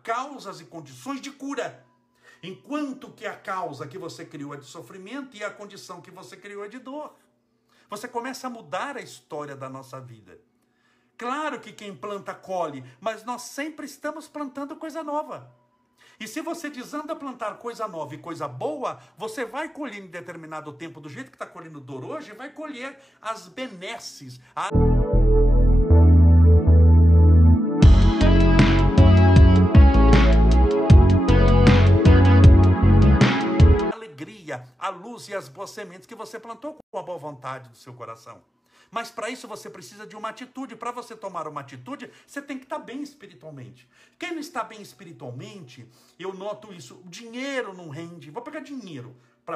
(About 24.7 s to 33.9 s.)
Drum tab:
CC |----------------|x---------------|----------------|
HH |----------------|xxxxxxxxxx-xxxxx|xxxxxxxxxx-xxxxx|
SD |----------------|----o-------o---|----o-------o---|
BD |----------------|o-----o-o-o-----|o-----o-o-----o-|